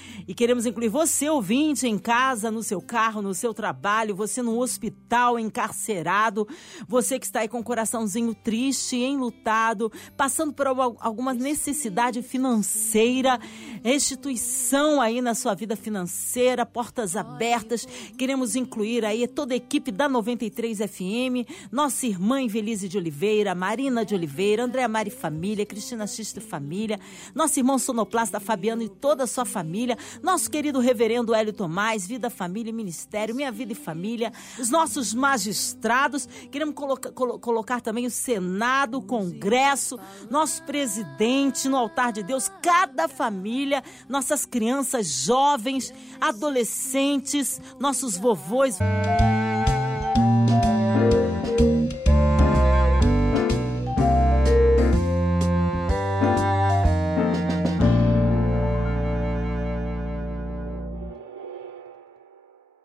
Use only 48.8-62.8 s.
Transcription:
Already playing: G2 A3 D#5
49.04 F5, ride
49.19 A2 G5, kick, ride
49.67 C3, kick, hi-hat pedal, ride
50.00 G5, muted upright bass stroke
50.15 A#2 G3, kick, ride
50.48 F5, snare, ride
50.63 A2, kick, hi-hat pedal, ride
50.67 D5
50.94 A3 C4 D4 F4
50.99 A#4
51.11 F2 C5, kick, ride
51.43 A#4, muted upright bass stroke, snare
51.58 D#2 C5, kick, hi-hat pedal, ride
51.90 C5, muted upright bass stroke, ride
52.06 D2 F3 D5, kick, ride
52.38 G#3 C4 D4 F4 D#5, kick, ride
52.54 C2, hi-hat pedal
52.88 B4
53.01 G1 D3, kick, ride
53.33 A3 B3 D4 F4, muted upright bass stroke, snare
53.49 B1, kick, hi-hat pedal, ride
53.87 G5
53.97 C2 D3 A#3 C4 D4 G4, kick, open hi-hat
54.01 F5
54.31 D5
54.45 A#4, snare, closed hi-hat
54.77 A#3 C4 D#4 F4 C5, open hi-hat
54.92 F2 F3, kick, open hi-hat
55.41 cross-stick, closed hi-hat
55.73 F2
55.89 G2 G3 B4, kick, open hi-hat
56.21 A3 B3 D4 F4 G5
56.37 G2, closed hi-hat
56.69 F5, open hi-hat
56.84 F2 D#3 D#5, kick, open hi-hat
57.16 A#3 C4 D#4 A4
57.33 snare
57.49 snare
57.65 snare
57.79 A#1 A#2 D3 F3 A3 C4 D4 D5, kick, crash
58.13 cymbal swell
58.28 F4
58.36 A4
58.44 C5
58.53 F5
58.63 A5
58.74 C6
58.85 F6

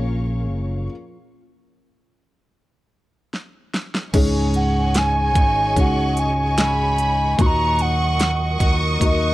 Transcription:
Already playing: A#1 F3 A#3 C#4 F4 G#4 A#4 C#5 F5 C#6
0.49 F#1
3.34 snare
3.74 snare
3.95 snare
4.13 C#2 G#2 C#3 G#3 C#4 D#4 G#4 C#5 D#5 G#5 C#6, kick, closed hi-hat, crash
4.54 F#5, closed hi-hat
4.95 G#5, snare, closed hi-hat
5.35 G#1 C#4 D#4 C#5, kick, closed hi-hat
5.76 C#2 G#3 C#4 D#4 F#4 C#5 F#5, kick, closed hi-hat
6.17 G#5, closed hi-hat
6.57 G#3 C#4 D#4 C#5 B5, snare, closed hi-hat
6.98 closed hi-hat
7.38 D#2 A#2 D#3 F#3 A#3 D#4 F#4 A#4 D#5 C#6 D#6, kick, closed hi-hat
7.46 A#5
7.79 F#5, closed hi-hat
8.19 snare, closed hi-hat
8.59 D#2 D#4 F#4 A#4, kick, closed hi-hat
9.00 D#2 F#3 A#3 D#4 F#4 A#4, kick, closed hi-hat
9.04 D#5

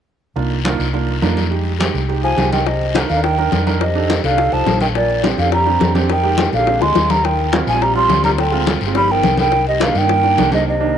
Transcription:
0.36 C2 A#3 D4 D#4 F4, high conga, long guiro
0.51 high conga
0.64 A#3 D4 D#4 F4, high conga, short guiro
0.79 C2, short guiro
0.93 A#3 D4 D#4 F4, high conga, long guiro
1.08 high conga
1.22 F2 A#3 D4 D#4 F4, high conga, short guiro
1.37 high conga, short guiro
1.50 G#3 D#4 G4, high conga, long guiro
1.66 high conga
1.79 G#3 D#4 G4, high conga, short guiro
1.94 C2, high conga, short guiro
2.09 G#3 D#4 G4, high conga, long guiro
2.24 F3 G#5, high conga
2.37 C2 G#3 D#4 G4, high conga, short guiro
2.52 D#3 G5, high conga, short guiro
2.67 C3 D#5, high bongo, high conga, long guiro
2.81 high conga
2.95 D4 D#4 A#4, high bongo, high conga, short guiro
3.09 D#2 D3 F5, high bongo, short guiro
3.16 D4 D#4 A#4
3.24 D#3 G5, high bongo, high conga, long guiro
3.38 D4 D#4 A#4, high bongo, high conga
3.52 F2 D4 D#4 A#4, high bongo, low bongo, high conga, short guiro
3.67 D4 D#4 A#4, high bongo, high conga, short guiro
3.81 C3 D#5, high bongo, high conga, long guiro
3.95 D4 D#4 G4 A4, high conga
4.10 high bongo, high conga, short guiro
4.24 C2 D3 F5, high bongo, high conga, short guiro
4.30 D4 D#4 G4 A4
4.37 D4 D#4 G4 A4, high bongo, high conga, long guiro
4.52 C2 F3 A5, high bongo, high conga
4.66 A#1, high bongo, low bongo, high conga, short guiro
4.81 D#3 G5, high bongo, high conga, short guiro
4.95 A#2 D5, high bongo, high conga, long guiro
5.10 high conga
5.23 C4 D4 G4, high bongo, high conga, short guiro
5.38 F2 D3 F5, high bongo, short guiro
5.44 C4 D4 G4
5.52 G3 A#5, high bongo, high conga, long guiro
5.66 C4 D4 G4, high bongo, high conga
5.79 F2 C4 D4 G4, high bongo, low bongo, high conga, short guiro
5.94 C4 D4 G4, high bongo, high conga, short guiro
6.10 D#3 G5, high bongo, high conga, long guiro
6.23 G#3 D#4 G4, high conga
6.38 high bongo, high conga, short guiro
6.52 A#1 D3 F5, high bongo, high conga, short guiro
6.59 G#3 D#4 G4
6.66 G#3 C4 D4 G4, high bongo, high conga, long guiro
6.81 D2 G#3 C6, high bongo, high conga
6.95 D#2, high bongo, high conga, short guiro
7.10 G3 A#5, low bongo, high conga, short guiro
7.24 D#3 G5, high bongo, high conga, long guiro
7.39 high conga
7.52 G3 C4 F4, high bongo, high conga, short guiro
7.67 A#1 F3 G#5, high bongo, short guiro
7.73 G3 C4 F4
7.81 G3 A#5, high bongo, high conga, long guiro
7.95 G3 C4 F4 C6, high bongo, high conga
8.09 D2 G3 C4 F4, high bongo, low bongo, high conga, short guiro
8.23 G3 C4 F4 A#5, high bongo, high conga, short guiro
8.38 D3 G5, high bongo, high conga, long guiro
8.52 G#3 C4 F4, high conga
8.67 high bongo, high conga, short guiro
8.81 G1, high bongo, high conga, short guiro
8.87 G#3 C4 F4
8.94 F3 G3 B3 D#4 B5, high bongo, high conga, long guiro
9.09 D#3 G5, high bongo, high conga
9.23 C2, high bongo, low bongo, high conga, short guiro
9.37 D#3 G5, high bongo, high conga, short guiro
9.52 high bongo, high conga, long guiro
9.67 C3 D#5, high conga
9.80 C3 D#3 A#3 D4 F5, high bongo, high conga, short guiro
9.95 G2 D#3 G5, high bongo, short guiro
10.01 D#3 A#3 D4
10.09 high bongo, high conga, long guiro
10.23 D#3 A#3 D4, high bongo, high conga
10.37 C2 D#3 A#3 D4, high bongo, low bongo, high conga, short guiro
10.51 C3 D#3 A#3 D4 D#5, high bongo, high conga, short guiro
10.67 C3 D#5
10.80 D#3 A#3 D4

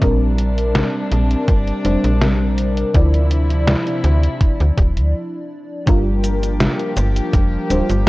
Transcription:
0.01 A#1 C3 G3 C4 D4 A#4, kick, closed hi-hat
0.38 closed hi-hat
0.58 closed hi-hat
0.75 snare, closed hi-hat
1.12 A#1, closed hi-hat
1.31 closed hi-hat
1.48 G1, kick, closed hi-hat
1.67 closed hi-hat
1.84 F1 G3 C4 D4 C5, closed hi-hat
2.04 A#1, closed hi-hat
2.21 G3 C4 D4 A#4, snare, closed hi-hat
2.58 closed hi-hat
2.77 closed hi-hat
2.93 D2 C3 F3 D4 E4 D5, kick, closed hi-hat
3.14 closed hi-hat
3.31 closed hi-hat
3.50 closed hi-hat
3.67 snare, closed hi-hat
3.87 closed hi-hat
4.04 D2, closed hi-hat
4.23 closed hi-hat
4.41 kick, closed hi-hat
4.60 D2, closed hi-hat
4.77 D1, kick, closed hi-hat
4.97 D2, closed hi-hat
5.86 G1 F3 G3 A#3 D4 F4 G4 A#4, kick, closed hi-hat, cabasa
6.24 closed hi-hat, cabasa
6.43 closed hi-hat, cabasa
6.60 snare, closed hi-hat, cabasa
6.80 closed hi-hat
6.97 G1, closed hi-hat, cabasa
7.16 closed hi-hat, cabasa
7.34 F1, kick, closed hi-hat, cabasa
7.70 D1 G3 D4 F4 C5, closed hi-hat, cabasa
7.89 G1, closed hi-hat, cabasa

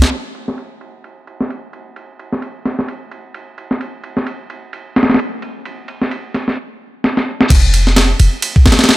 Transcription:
0.02 snare, ride
0.12 ride
0.35 ride
0.48 snare
0.58 ride
0.81 ride
1.04 ride
1.27 ride
1.41 snare
1.50 ride
1.73 ride
1.96 ride
2.19 ride
2.33 snare
2.42 ride
2.65 snare, ride
2.79 snare
2.88 ride
3.11 ride
3.34 ride
3.58 ride
3.71 snare
3.81 ride
4.04 ride
4.17 snare
4.27 ride
4.50 ride
4.73 ride
4.96 snare, ride
5.03 snare, ride
5.10 snare, ride
5.14 snare, ride
5.19 ride
5.42 ride
5.65 ride
5.88 ride
6.02 snare
6.11 ride
6.34 snare, ride
6.48 snare
7.04 snare
7.17 snare
7.41 snare
7.50 F1, kick, crash, ride
7.74 ride
7.87 snare
7.96 snare, ride
8.20 F1, ride
8.42 ride
8.56 kick
8.66 G#1, snare, ride
8.72 snare, ride
8.79 snare, ride
8.84 snare, ride
8.89 snare, ride

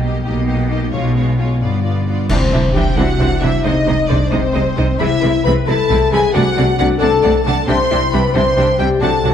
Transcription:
Already playing: B1 B2 G3 G4
0.01 A#3 G4 D#5
0.23 B1 A#3 D#4 G4 D#5
0.27 B2
0.47 A#3 G4 D#5
0.70 A#3 D#4 G4 D#5
0.92 B1 B2 G#3 F4 C#5
1.15 G#3 C#4 F4 C#5
1.38 G#3 F4 G#4 C#5
1.61 G1 G2 B3 F4 D5
1.84 B3 D4 F4 D5
2.07 B3 F4 B4 D5
2.28 C2 C3 E3 C4 D4 C5 E5, concert bass drum, crash
2.52 C2 C3 E3 D4 C5 E5
2.72 C2 E3 D4 G4 C5 G5
2.76 C3 C5 E5
2.96 C2 C3 E3 D4 F#4 C5 E5 F#5
3.19 C2 C3 E3 D4 C5 D5 E5
3.39 C2 C3 E3 D4 E4 C5 E5
3.43 C5 E5
3.64 C2 C3 G#3 D#4 C5 D#5
3.86 C2 C3 G#3 D#4 C5 D#5
4.09 C2 C3 G#3 D4 D#4 C5 D5 D#5
4.31 C2 C3 G#3 C4 D#4 C5 D#5
4.53 C2 C3 G#3 D#4 C5 D#5
4.77 C2 C3 G#3 D#4 C5 D#5
4.99 C2 C3 G#3 E4 B4 E5 B5
5.21 C2 C3 G#3 E4 B4 B5
5.44 C2 C3 G#3 E4 B4 B5
5.67 C2 C3 G#3 E4 A4 B4 A5 B5
5.90 C2 C3 G#3 E4 B4 E5 B5
6.12 C2 C3 G#3 E4 G#4 B4 G#5 B5
6.33 C2 C3 A3 D4 F#4 D5 F#5
6.58 C2 C3 A3 D4 D5 F#5
6.77 C2 C3 A3 D4 F#4 D5 F#5
6.98 C2 C3 A4 D5 F#5 A5
7.02 A3 D4
7.23 C2 C3 A3 D4 D5 F#5
7.43 C2 A4 F#5 A5
7.47 C3 A3 D4 D5
7.67 C2 C3 G3 D4 C5 E5 G5 C6
7.91 C2 C3 G3 D4 E4 E5 G5
8.12 C2 C3 G3 D4 B4 D5 E5 G5 B5
8.33 C2 C3 G3 D4 C5 E5 G5 C6
8.57 C2 C3 G3 D4 E5 G5
8.79 C2 C3 G3 D4 G4 D5 E5 G5
9.01 C2 C3 F#3 D4 A4 F#5 A5
9.23 C2 C3 F#3 D4 F#4 F#5 A5

